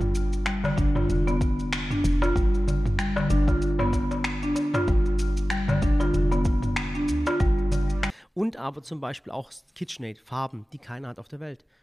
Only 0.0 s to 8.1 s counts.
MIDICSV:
0, 0, Header, 1, 6, 480
1, 0, Start_track
1, 0, Tempo, 631579
1, 1788, Time_signature, 4, 2, 24, 8
1, 6160, End_track
2, 0, Start_track
2, 0, Title_t, "Synth drone"
2, 0, Program_c, 0, 95
2, 5621, Note_on_c, 0, 55, 84
2, 5623, Note_on_c, 0, 65, 80
2, 6160, Note_off_c, 0, 55, 0
2, 6160, Note_off_c, 0, 65, 0
2, 6160, End_track
3, 0, Start_track
3, 0, Title_t, "Marimba"
3, 0, Program_c, 1, 12
3, 0, Note_on_c, 1, 55, 75
3, 340, Note_off_c, 1, 55, 0
3, 353, Note_on_c, 1, 55, 80
3, 480, Note_off_c, 1, 55, 0
3, 487, Note_on_c, 1, 50, 73
3, 545, Note_off_c, 1, 50, 0
3, 586, Note_on_c, 1, 62, 75
3, 665, Note_off_c, 1, 62, 0
3, 723, Note_on_c, 1, 65, 89
3, 822, Note_off_c, 1, 65, 0
3, 967, Note_on_c, 1, 59, 91
3, 1025, Note_off_c, 1, 59, 0
3, 1449, Note_on_c, 1, 62, 67
3, 1545, Note_off_c, 1, 62, 0
3, 1687, Note_on_c, 1, 65, 91
3, 1784, Note_off_c, 1, 65, 0
3, 1790, Note_on_c, 1, 55, 75
3, 2259, Note_off_c, 1, 55, 0
3, 2269, Note_on_c, 1, 55, 83
3, 2398, Note_off_c, 1, 55, 0
3, 2403, Note_on_c, 1, 50, 77
3, 2463, Note_off_c, 1, 50, 0
3, 2512, Note_on_c, 1, 62, 75
3, 2588, Note_off_c, 1, 62, 0
3, 2651, Note_on_c, 1, 65, 92
3, 2746, Note_off_c, 1, 65, 0
3, 2890, Note_on_c, 1, 59, 95
3, 2946, Note_off_c, 1, 59, 0
3, 3368, Note_on_c, 1, 62, 73
3, 3465, Note_off_c, 1, 62, 0
3, 3609, Note_on_c, 1, 65, 92
3, 3705, Note_off_c, 1, 65, 0
3, 3713, Note_on_c, 1, 55, 69
3, 4180, Note_off_c, 1, 55, 0
3, 4191, Note_on_c, 1, 55, 82
3, 4319, Note_off_c, 1, 55, 0
3, 4326, Note_on_c, 1, 50, 75
3, 4384, Note_off_c, 1, 50, 0
3, 4428, Note_on_c, 1, 62, 75
3, 4506, Note_off_c, 1, 62, 0
3, 4560, Note_on_c, 1, 65, 89
3, 4661, Note_off_c, 1, 65, 0
3, 4802, Note_on_c, 1, 59, 86
3, 4862, Note_off_c, 1, 59, 0
3, 5282, Note_on_c, 1, 62, 69
3, 5382, Note_off_c, 1, 62, 0
3, 5523, Note_on_c, 1, 65, 93
3, 5622, Note_off_c, 1, 65, 0
3, 5624, Note_on_c, 1, 55, 75
3, 6096, Note_off_c, 1, 55, 0
3, 6104, Note_on_c, 1, 55, 73
3, 6160, Note_off_c, 1, 55, 0
3, 6160, End_track
4, 0, Start_track
4, 0, Title_t, "FM bass"
4, 0, Program_c, 2, 39
4, 0, Note_on_c, 2, 31, 87
4, 562, Note_off_c, 2, 31, 0
4, 590, Note_on_c, 2, 31, 92
4, 795, Note_off_c, 2, 31, 0
4, 832, Note_on_c, 2, 29, 70
4, 1522, Note_off_c, 2, 29, 0
4, 1551, Note_on_c, 2, 29, 95
4, 1755, Note_off_c, 2, 29, 0
4, 1789, Note_on_c, 2, 31, 93
4, 2481, Note_off_c, 2, 31, 0
4, 2512, Note_on_c, 2, 31, 93
4, 3442, Note_off_c, 2, 31, 0
4, 3707, Note_on_c, 2, 31, 90
4, 4400, Note_off_c, 2, 31, 0
4, 4425, Note_on_c, 2, 31, 92
4, 4632, Note_off_c, 2, 31, 0
4, 4668, Note_on_c, 2, 29, 78
4, 5384, Note_on_c, 2, 38, 96
4, 5396, Note_off_c, 2, 29, 0
4, 5500, Note_off_c, 2, 38, 0
4, 5626, Note_on_c, 2, 31, 85
4, 6160, Note_off_c, 2, 31, 0
4, 6160, End_track
5, 0, Start_track
5, 0, Title_t, "Darbuka"
5, 484, Note_on_c, 9, 64, 77
5, 494, Note_on_c, 9, 63, 69
5, 560, Note_off_c, 9, 64, 0
5, 570, Note_off_c, 9, 63, 0
5, 727, Note_on_c, 9, 63, 61
5, 735, Note_on_c, 9, 62, 50
5, 803, Note_off_c, 9, 63, 0
5, 811, Note_off_c, 9, 62, 0
5, 968, Note_on_c, 9, 62, 55
5, 1044, Note_off_c, 9, 62, 0
5, 1686, Note_on_c, 9, 63, 77
5, 1762, Note_off_c, 9, 63, 0
5, 2032, Note_on_c, 9, 64, 75
5, 2108, Note_off_c, 9, 64, 0
5, 2406, Note_on_c, 9, 63, 69
5, 2482, Note_off_c, 9, 63, 0
5, 2644, Note_on_c, 9, 62, 50
5, 2720, Note_off_c, 9, 62, 0
5, 2882, Note_on_c, 9, 62, 59
5, 2884, Note_on_c, 9, 63, 78
5, 2958, Note_off_c, 9, 62, 0
5, 2960, Note_off_c, 9, 63, 0
5, 2987, Note_on_c, 9, 62, 48
5, 3063, Note_off_c, 9, 62, 0
5, 3125, Note_on_c, 9, 62, 61
5, 3201, Note_off_c, 9, 62, 0
5, 3462, Note_on_c, 9, 62, 47
5, 3538, Note_off_c, 9, 62, 0
5, 3605, Note_on_c, 9, 63, 80
5, 3681, Note_off_c, 9, 63, 0
5, 4323, Note_on_c, 9, 64, 80
5, 4327, Note_on_c, 9, 63, 58
5, 4399, Note_off_c, 9, 64, 0
5, 4403, Note_off_c, 9, 63, 0
5, 4562, Note_on_c, 9, 63, 58
5, 4568, Note_on_c, 9, 62, 48
5, 4638, Note_off_c, 9, 63, 0
5, 4644, Note_off_c, 9, 62, 0
5, 4805, Note_on_c, 9, 62, 55
5, 4881, Note_off_c, 9, 62, 0
5, 5525, Note_on_c, 9, 63, 79
5, 5601, Note_off_c, 9, 63, 0
5, 5864, Note_on_c, 9, 64, 74
5, 5940, Note_off_c, 9, 64, 0
5, 6160, End_track
6, 0, Start_track
6, 0, Title_t, "Drums"
6, 3, Note_on_c, 9, 45, 65
6, 7, Note_on_c, 9, 82, 20
6, 79, Note_off_c, 9, 45, 0
6, 83, Note_off_c, 9, 82, 0
6, 113, Note_on_c, 9, 82, 83
6, 189, Note_off_c, 9, 82, 0
6, 250, Note_on_c, 9, 82, 33
6, 326, Note_off_c, 9, 82, 0
6, 348, Note_on_c, 9, 26, 93
6, 353, Note_on_c, 9, 82, 40
6, 424, Note_off_c, 9, 26, 0
6, 429, Note_off_c, 9, 82, 0
6, 488, Note_on_c, 9, 82, 21
6, 564, Note_off_c, 9, 82, 0
6, 589, Note_on_c, 9, 36, 96
6, 591, Note_on_c, 9, 82, 73
6, 665, Note_off_c, 9, 36, 0
6, 667, Note_off_c, 9, 82, 0
6, 724, Note_on_c, 9, 45, 74
6, 729, Note_on_c, 9, 82, 32
6, 800, Note_off_c, 9, 45, 0
6, 805, Note_off_c, 9, 82, 0
6, 832, Note_on_c, 9, 82, 45
6, 908, Note_off_c, 9, 82, 0
6, 971, Note_on_c, 9, 82, 19
6, 1047, Note_off_c, 9, 82, 0
6, 1070, Note_on_c, 9, 36, 100
6, 1073, Note_on_c, 9, 82, 75
6, 1146, Note_off_c, 9, 36, 0
6, 1149, Note_off_c, 9, 82, 0
6, 1211, Note_on_c, 9, 82, 30
6, 1287, Note_off_c, 9, 82, 0
6, 1312, Note_on_c, 9, 26, 101
6, 1316, Note_on_c, 9, 82, 42
6, 1388, Note_off_c, 9, 26, 0
6, 1392, Note_off_c, 9, 82, 0
6, 1448, Note_on_c, 9, 45, 67
6, 1452, Note_on_c, 9, 82, 20
6, 1524, Note_off_c, 9, 45, 0
6, 1528, Note_off_c, 9, 82, 0
6, 1556, Note_on_c, 9, 82, 85
6, 1632, Note_off_c, 9, 82, 0
6, 1695, Note_on_c, 9, 82, 32
6, 1771, Note_off_c, 9, 82, 0
6, 1790, Note_on_c, 9, 36, 111
6, 1798, Note_on_c, 9, 82, 42
6, 1866, Note_off_c, 9, 36, 0
6, 1874, Note_off_c, 9, 82, 0
6, 1932, Note_on_c, 9, 82, 20
6, 2008, Note_off_c, 9, 82, 0
6, 2037, Note_on_c, 9, 82, 81
6, 2113, Note_off_c, 9, 82, 0
6, 2169, Note_on_c, 9, 45, 71
6, 2174, Note_on_c, 9, 82, 33
6, 2245, Note_off_c, 9, 45, 0
6, 2250, Note_off_c, 9, 82, 0
6, 2270, Note_on_c, 9, 26, 90
6, 2275, Note_on_c, 9, 82, 42
6, 2346, Note_off_c, 9, 26, 0
6, 2351, Note_off_c, 9, 82, 0
6, 2411, Note_on_c, 9, 82, 22
6, 2487, Note_off_c, 9, 82, 0
6, 2511, Note_on_c, 9, 82, 73
6, 2587, Note_off_c, 9, 82, 0
6, 2646, Note_on_c, 9, 36, 100
6, 2650, Note_on_c, 9, 82, 36
6, 2722, Note_off_c, 9, 36, 0
6, 2726, Note_off_c, 9, 82, 0
6, 2752, Note_on_c, 9, 82, 47
6, 2828, Note_off_c, 9, 82, 0
6, 2885, Note_on_c, 9, 45, 71
6, 2889, Note_on_c, 9, 82, 22
6, 2961, Note_off_c, 9, 45, 0
6, 2965, Note_off_c, 9, 82, 0
6, 2988, Note_on_c, 9, 36, 62
6, 2990, Note_on_c, 9, 82, 71
6, 3064, Note_off_c, 9, 36, 0
6, 3066, Note_off_c, 9, 82, 0
6, 3125, Note_on_c, 9, 82, 32
6, 3201, Note_off_c, 9, 82, 0
6, 3224, Note_on_c, 9, 26, 92
6, 3229, Note_on_c, 9, 82, 44
6, 3300, Note_off_c, 9, 26, 0
6, 3305, Note_off_c, 9, 82, 0
6, 3363, Note_on_c, 9, 82, 22
6, 3439, Note_off_c, 9, 82, 0
6, 3466, Note_on_c, 9, 82, 83
6, 3542, Note_off_c, 9, 82, 0
6, 3601, Note_on_c, 9, 45, 67
6, 3605, Note_on_c, 9, 82, 32
6, 3677, Note_off_c, 9, 45, 0
6, 3681, Note_off_c, 9, 82, 0
6, 3708, Note_on_c, 9, 36, 116
6, 3708, Note_on_c, 9, 82, 43
6, 3784, Note_off_c, 9, 36, 0
6, 3784, Note_off_c, 9, 82, 0
6, 3844, Note_on_c, 9, 82, 21
6, 3920, Note_off_c, 9, 82, 0
6, 3945, Note_on_c, 9, 82, 83
6, 4021, Note_off_c, 9, 82, 0
6, 4083, Note_on_c, 9, 82, 35
6, 4159, Note_off_c, 9, 82, 0
6, 4183, Note_on_c, 9, 26, 97
6, 4187, Note_on_c, 9, 82, 44
6, 4259, Note_off_c, 9, 26, 0
6, 4263, Note_off_c, 9, 82, 0
6, 4319, Note_on_c, 9, 45, 74
6, 4323, Note_on_c, 9, 82, 21
6, 4395, Note_off_c, 9, 45, 0
6, 4399, Note_off_c, 9, 82, 0
6, 4426, Note_on_c, 9, 36, 103
6, 4426, Note_on_c, 9, 82, 74
6, 4502, Note_off_c, 9, 36, 0
6, 4502, Note_off_c, 9, 82, 0
6, 4565, Note_on_c, 9, 82, 34
6, 4641, Note_off_c, 9, 82, 0
6, 4668, Note_on_c, 9, 82, 47
6, 4744, Note_off_c, 9, 82, 0
6, 4803, Note_on_c, 9, 82, 22
6, 4879, Note_off_c, 9, 82, 0
6, 4903, Note_on_c, 9, 82, 72
6, 4906, Note_on_c, 9, 36, 104
6, 4979, Note_off_c, 9, 82, 0
6, 4982, Note_off_c, 9, 36, 0
6, 5036, Note_on_c, 9, 45, 69
6, 5040, Note_on_c, 9, 82, 31
6, 5112, Note_off_c, 9, 45, 0
6, 5116, Note_off_c, 9, 82, 0
6, 5140, Note_on_c, 9, 26, 93
6, 5144, Note_on_c, 9, 82, 43
6, 5216, Note_off_c, 9, 26, 0
6, 5220, Note_off_c, 9, 82, 0
6, 5280, Note_on_c, 9, 82, 21
6, 5356, Note_off_c, 9, 82, 0
6, 5383, Note_on_c, 9, 82, 86
6, 5459, Note_off_c, 9, 82, 0
6, 5519, Note_on_c, 9, 82, 34
6, 5595, Note_off_c, 9, 82, 0
6, 5624, Note_on_c, 9, 82, 43
6, 5625, Note_on_c, 9, 36, 111
6, 5700, Note_off_c, 9, 82, 0
6, 5701, Note_off_c, 9, 36, 0
6, 5762, Note_on_c, 9, 82, 21
6, 5838, Note_off_c, 9, 82, 0
6, 5867, Note_on_c, 9, 82, 79
6, 5943, Note_off_c, 9, 82, 0
6, 6001, Note_on_c, 9, 82, 34
6, 6077, Note_off_c, 9, 82, 0
6, 6105, Note_on_c, 9, 26, 85
6, 6109, Note_on_c, 9, 82, 43
6, 6160, Note_off_c, 9, 26, 0
6, 6160, Note_off_c, 9, 82, 0
6, 6160, End_track
0, 0, End_of_file